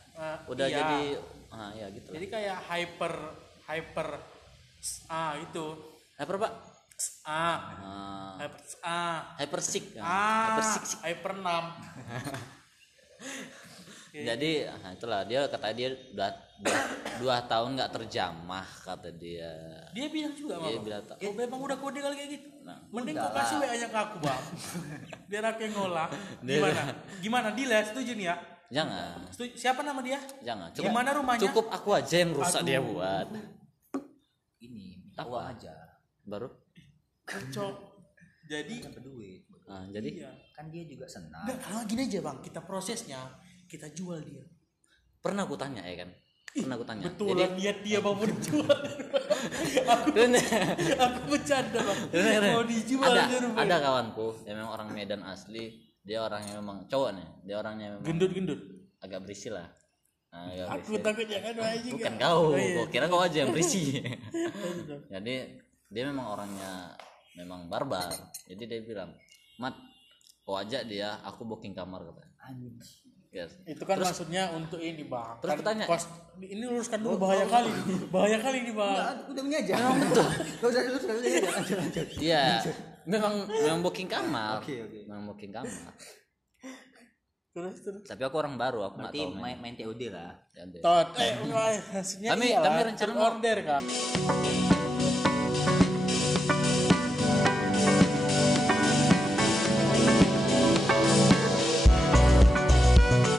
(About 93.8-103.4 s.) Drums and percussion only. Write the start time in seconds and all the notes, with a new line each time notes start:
93.88 open hi-hat
94.15 kick
94.44 open hi-hat
94.71 kick, snare
95.00 open hi-hat
95.26 kick
95.54 open hi-hat
95.67 snare
95.81 kick, snare
96.08 open hi-hat
96.36 kick
96.63 open hi-hat
96.90 kick, snare
97.18 open hi-hat
97.46 kick
97.74 open hi-hat
98.01 kick, snare
98.14 snare
98.29 open hi-hat
98.56 kick
98.83 open hi-hat
99.11 kick, snare
99.38 open hi-hat
99.65 kick
99.94 open hi-hat
100.07 snare
100.21 kick, snare
100.48 open hi-hat
100.76 kick
101.04 open hi-hat
101.31 kick, snare
101.59 open hi-hat
101.86 kick, crash, cabasa
102.01 cabasa
102.15 open hi-hat, cabasa
102.29 cabasa
102.41 kick, snare, cabasa
102.55 snare, cabasa
102.69 open hi-hat, cabasa
102.83 cabasa
102.96 kick, cabasa
103.11 cabasa
103.24 open hi-hat, cabasa